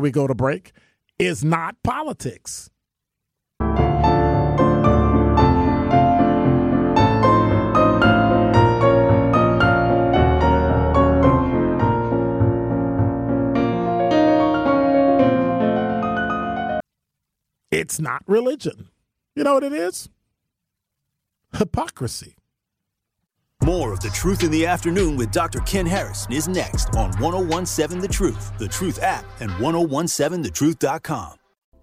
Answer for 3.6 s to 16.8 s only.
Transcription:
3.60 3.80 C#1 medium
3.60 3.81 C#2 medium
3.60 3.81 E3 medium
3.60 3.81 A3 medium
3.60 3.81 E4 medium
3.60 3.74 G4 medium
3.60 3.81 A4 medium
3.60 3.77 G5 medium
3.60 3.81 A5 medium
3.76 4.05 D1 medium
3.76 4.05 D2 medium
3.76 4.03 F4 medium
3.76 4.04 F5 medium
4.04 4.30 F3 medium
4.04 4.30 A3 medium
4.04 4.30 D4 medium
4.04 4.55 A4 medium
4.04 4.58 A5 medium
4.33 4.59 D1 medium
4.33 4.59 D2 medium
4.58 4.83 F3 medium
4.58 4.84 A3 medium
4.58 4.84 D4 medium
4.58 4.84 C5 medium
4.58 4.85 C6 medium
4.84 5.12 D1 medium
4.84 5.12 D2 medium
4.84 5.35 D5 medium
4.84 5.38 D6 medium
5.13 5.37 F3 medium
5.13 5.37 A3 medium
5.13 5.37 D4 medium
5.37 5.65 F1 medium
5.37 5.65 F2 medium
5.37 5.88 A4 medium
5.37 5.91 A5 medium
5.66 5.90 F3 medium
5.66 5.90 A3 medium
5.66 5.90 D4 medium
5.91 6.19 F1 medium
5.91 6.18 F2 medium
5.91 6.94 F4 medium
5.91 6.98 F5 loud
6.18 6.42 F3 medium
6.18 6.43 A3 medium
6.18 6.43 D4 medium
6.45 6.71 F1 medium
6.45 6.71 F2 medium
6.72 6.96 F3 medium
6.72 6.96 A3 medium
6.72 6.96 D4 medium
6.96 7.24 A1 medium
6.96 7.24 A2 medium
6.96 7.22 A4 medium
6.96 7.24 A5 loud
7.23 7.48 F3 medium
7.23 7.49 C4 medium
7.23 7.49 D#4 medium
7.23 7.73 C5 medium
7.23 7.76 C6 loud
7.51 7.76 A1 medium
7.51 7.76 A2 medium
7.75 8.00 F3 medium
7.75 8.01 C4 medium
7.75 8.01 D#4 medium
7.75 8.01 D#5 medium
7.75 8.02 D#6 loud
8.02 8.29 A1 medium
8.02 8.29 A2 medium
8.02 8.52 F5 medium
8.02 8.55 F6 loud
8.30 8.54 F3 medium
8.30 8.54 C4 medium
8.30 8.54 D#4 medium
8.54 8.82 A#1 medium
8.54 8.82 A#2 medium
8.54 8.80 A#4 medium
8.54 8.81 A#5 loud
8.81 9.07 F3 medium
8.81 9.07 A#3 medium
8.81 9.07 C#4 medium
8.81 9.32 C#5 medium
8.81 9.34 C#6 medium
9.09 9.34 A#1 medium
9.09 9.35 A#2 medium
9.33 9.59 F3 medium
9.33 9.60 A#3 medium
9.33 9.60 C#4 medium
9.33 9.60 D#5 medium
9.33 9.61 D#6 loud
9.60 9.88 A#1 medium
9.60 9.88 A#2 medium
9.60 10.12 F5 medium
9.60 10.15 F6 loud
9.89 10.13 F3 medium
9.89 10.13 A#3 medium
9.89 10.14 C#4 medium
10.13 10.42 D#1 medium
10.13 10.41 D#2 medium
10.13 10.40 F#4 medium
10.13 10.41 F#5 medium
10.41 10.66 F#3 medium
10.41 10.67 A#3 medium
10.41 10.67 C#4 medium
10.41 10.92 A#4 medium
10.41 10.95 A#5 medium
10.70 10.96 D#1 medium
10.70 10.96 D#2 medium
10.94 11.21 F#3 medium
10.94 11.21 A#3 medium
10.94 11.22 C#4 medium
10.94 11.22 C#5 medium
10.94 11.23 C#6 medium
11.23 11.52 F1 medium
11.23 11.52 F2 medium
11.23 11.77 C5 medium
11.23 11.81 C6 medium
11.53 11.79 F3 soft
11.53 11.79 A3 soft
11.53 11.79 D#4 medium
11.79 12.10 A#1 medium
11.79 12.10 A#2 medium
11.79 12.94 A#4 medium
11.79 12.98 A#5 medium
12.11 12.37 F3 soft
12.11 12.38 A#3 soft
12.11 12.38 C#4 medium
12.40 12.69 A#1 medium
12.40 12.69 A#2 medium
12.70 12.96 F3 soft
12.70 12.96 A#3 soft
12.70 12.97 C#4 medium
12.98 13.27 A#1 medium
12.98 13.27 A#2 medium
13.28 13.54 F3 soft
13.28 13.54 A#3 soft
13.28 13.55 C#4 medium
13.55 15.18 A#2 medium
13.55 14.12 A#3 medium
13.72 13.94 F3 medium
13.86 14.08 F4 medium
14.00 14.22 C#5 medium
14.11 14.66 D#4 loud
14.11 14.35 F5 medium
14.27 14.49 C#5 medium
14.40 14.62 C#6 medium
14.54 14.76 F6 medium
14.66 15.21 C#4 medium
14.66 14.89 C#6 medium
14.81 15.03 F5 medium
14.94 15.16 C#5 medium
15.08 15.22 F4 medium
15.19 16.78 A#2 medium
15.19 15.61 C4 medium
15.35 15.57 F3 medium
15.49 15.71 F4 medium
15.60 16.55 A3 medium
15.60 15.84 D#5 medium
15.76 15.98 F#5 medium
15.90 16.11 F5 medium
16.03 16.24 D#6 medium
16.17 16.37 F#6 medium
16.30 16.51 D#6 medium
16.43 16.64 F5 medium
16.56 16.78 F#5 medium
16.69 16.80 D#5 medium

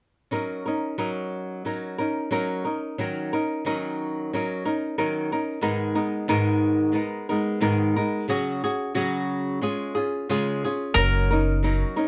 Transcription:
0.31 0.65 F#3 soft
0.31 0.65 C#4 soft
0.31 0.65 D#4 soft
0.31 0.64 A#4 soft
0.66 0.97 C#4 soft
0.66 0.97 D#4 soft
0.66 0.97 A#4 soft
0.98 1.64 F#3 medium
0.98 1.65 C#4 medium
0.98 1.65 D#4 medium
0.98 1.66 A#4 medium
1.65 1.99 F#3 soft
1.65 1.99 C#4 soft
1.65 1.98 D#4 soft
1.65 1.97 A#4 soft
1.98 2.31 C#4 soft
1.98 2.31 D#4 soft
1.98 2.31 A#4 soft
2.31 2.65 F#3 medium
2.31 2.65 C#4 medium
2.31 2.64 D#4 medium
2.31 2.63 A#4 medium
2.65 2.97 C#4 soft
2.65 2.98 D#4 soft
2.65 2.98 A#4 soft
2.98 3.32 D#3 soft
2.98 3.32 F#3 medium
2.98 3.32 C#4 medium
2.98 3.33 D#4 medium
2.98 3.32 A#4 medium
3.33 3.65 C#4 soft
3.33 3.65 D#4 soft
3.33 3.65 A#4 soft
3.65 4.36 D#3 medium
3.65 4.32 F#3 medium
3.65 4.32 C#4 medium
3.65 4.34 D#4 medium
3.65 4.34 A#4 medium
4.33 4.66 F#3 soft
4.33 4.65 C#4 soft
4.33 4.65 D#4 medium
4.33 4.64 A#4 soft
4.65 4.98 C#4 soft
4.65 4.97 D#4 soft
4.65 4.97 A#4 soft
4.98 5.31 D#3 medium
4.98 5.31 F#3 soft
4.98 5.31 C#4 medium
4.98 5.31 D#4 medium
4.98 5.31 A#4 medium
5.32 5.62 C#4 soft
5.32 5.61 D#4 soft
5.32 5.61 A#4 soft
5.61 5.95 G#2 soft
5.61 5.96 D#3 soft
5.61 5.95 G#3 medium
5.61 5.94 B3 medium
5.61 5.94 D#4 medium
5.61 5.94 A#4 medium
5.95 6.28 G#3 soft
5.95 6.28 B3 soft
5.95 6.28 D#4 soft
5.95 6.28 A#4 soft
6.28 6.94 G#2 medium
6.28 6.95 D#3 medium
6.28 6.92 G#3 medium
6.28 6.92 B3 medium
6.28 6.93 D#4 medium
6.28 6.94 A#4 medium
6.92 7.27 G#3 soft
6.92 7.27 B3 medium
6.92 7.28 D#4 soft
6.92 7.28 A#4 soft
7.29 7.60 G#3 soft
7.29 7.61 B3 soft
7.29 7.60 D#4 soft
7.29 7.61 A#4 soft
7.61 7.94 G#2 medium
7.61 7.94 D#3 medium
7.61 7.95 G#3 medium
7.61 7.95 B3 medium
7.61 7.95 D#4 medium
7.61 7.95 A#4 medium
7.96 8.28 G#3 soft
7.96 8.29 B3 soft
7.96 8.29 D#4 soft
7.96 8.28 A#4 soft
8.28 8.61 C#3 medium
8.28 8.62 F#3 medium
8.28 8.62 C#4 medium
8.28 8.62 F#4 medium
8.28 8.62 G#4 medium
8.64 8.94 C#4 soft
8.64 8.94 F#4 soft
8.64 8.95 G#4 soft
8.95 9.61 C#3 medium
8.95 9.61 F#3 medium
8.95 9.62 C#4 medium
8.95 9.61 F#4 medium
8.95 9.62 G#4 medium
9.61 9.95 G#3 soft
9.61 9.95 C#4 medium
9.61 9.95 F4 soft
9.61 9.94 G#4 medium
9.95 10.28 C#4 soft
9.95 10.29 F4 soft
9.95 10.28 G#4 soft
10.29 10.63 C#3 medium
10.29 10.63 G#3 medium
10.29 10.63 C#4 medium
10.29 10.63 F4 medium
10.29 10.63 G#4 medium
10.64 10.97 C#4 soft
10.64 10.97 F4 soft
10.64 10.97 G#4 soft
10.94 11.82 F#1 medium
10.94 11.30 F#3 medium
10.94 11.30 C#4 medium
10.94 11.30 D#4 medium
10.94 12.07 A#4 medium
10.94 11.29 A#4 medium
11.31 11.62 C#4 soft
11.31 11.63 D#4 soft
11.31 11.63 A#4 soft
11.63 11.96 F#3 medium
11.63 11.96 C#4 medium
11.63 11.96 D#4 medium
11.63 11.95 A#4 medium
11.96 12.07 C#4 soft
11.96 12.07 D#4 soft
11.96 12.07 A#4 soft

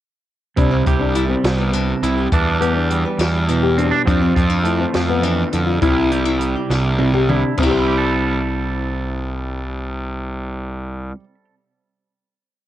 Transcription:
0.56 0.81 C2 medium
0.56 1.73 C3 medium
0.56 0.71 D4 medium
0.56 2.02 E4 soft
0.56 kick medium
0.56 closed hi-hat medium
0.71 0.99 C4 medium
0.86 1.34 C2 medium
0.86 2.29 G4 soft
0.86 kick medium
0.86 closed hi-hat medium
1.00 1.15 D4 medium
1.15 2.89 G3 medium
1.15 1.29 E4 medium
1.15 closed hi-hat medium
1.29 1.58 C4 soft
1.44 1.92 C2 medium
1.44 snare loud
1.44 closed hi-hat medium
1.58 1.73 B3 medium
1.73 2.28 C3 soft
1.73 2.03 D4 medium
1.73 closed hi-hat medium
2.02 2.26 C2 medium
2.02 2.28 E4 medium
2.02 2.17 E4 medium
2.02 closed hi-hat medium
2.17 2.32 G4 medium
2.32 3.04 E2 medium
2.32 4.04 E3 medium
2.32 3.77 D4 medium
2.32 2.61 E4 medium
2.32 kick medium
2.32 closed hi-hat medium
2.61 2.75 B3 medium
2.61 4.03 G4 soft
2.61 closed hi-hat medium
2.76 3.05 D4 medium
2.90 4.07 G3 medium
2.90 closed hi-hat medium
3.05 3.19 B3 medium
3.18 3.91 E2 medium
3.18 3.48 D4 medium
3.18 snare medium
3.18 closed hi-hat medium
3.48 4.03 B2 medium
3.48 3.63 E4 medium
3.48 closed hi-hat medium
3.63 3.77 G4 medium
3.77 3.91 C4 medium
3.77 4.06 D4 medium
3.77 closed hi-hat medium
3.91 4.05 D4 soft
4.05 4.31 F2 medium
4.05 4.92 F3 medium
4.05 5.82 C4 medium
4.05 4.21 D4 medium
4.05 kick medium
4.05 closed hi-hat medium
4.21 4.50 C4 medium
4.35 4.84 F2 medium
4.35 5.78 F4 soft
4.35 kick medium
4.35 closed hi-hat medium
4.50 4.65 D4 medium
4.63 6.15 A3 medium
4.63 4.80 E4 medium
4.63 closed hi-hat soft
4.80 5.09 C4 medium
4.93 5.43 F2 medium
4.93 5.22 F3 medium
4.93 snare medium
4.93 closed hi-hat medium
5.09 5.23 B3 medium
5.23 5.52 E3 medium
5.23 5.53 D4 medium
5.23 closed hi-hat soft
5.53 5.77 F2 medium
5.53 5.82 D3 medium
5.53 5.66 E4 medium
5.53 closed hi-hat medium
5.67 5.81 F4 medium
5.81 6.54 C2 medium
5.81 6.97 C3 medium
5.81 6.11 E4 medium
5.81 7.29 E4 medium
5.81 kick medium
5.81 closed hi-hat medium
6.11 6.25 C4 medium
6.11 7.55 G4 soft
6.11 closed hi-hat medium
6.25 6.56 E4 medium
6.39 7.66 G3 medium
6.39 closed hi-hat medium
6.56 6.71 C4 medium
6.70 7.42 C2 medium
6.70 7.00 D4 medium
6.70 snare soft
6.98 7.54 C3 medium
6.98 7.14 E4 medium
6.98 high tom medium
7.14 7.29 G4 medium
7.14 mid tom medium
7.29 7.58 D4 medium
7.29 7.55 E4 medium
7.29 mid tom medium
7.57 11.11 C2 medium
7.57 11.14 C3 medium
7.57 7.63 C4 medium
7.57 kick medium
7.57 crash medium
7.63 11.20 E4 medium
7.63 11.19 G4 medium
7.68 11.24 G3 medium
7.68 11.24 C5 medium
7.78 11.34 E4 medium
7.88 11.45 G4 medium
7.98 11.54 A4 soft

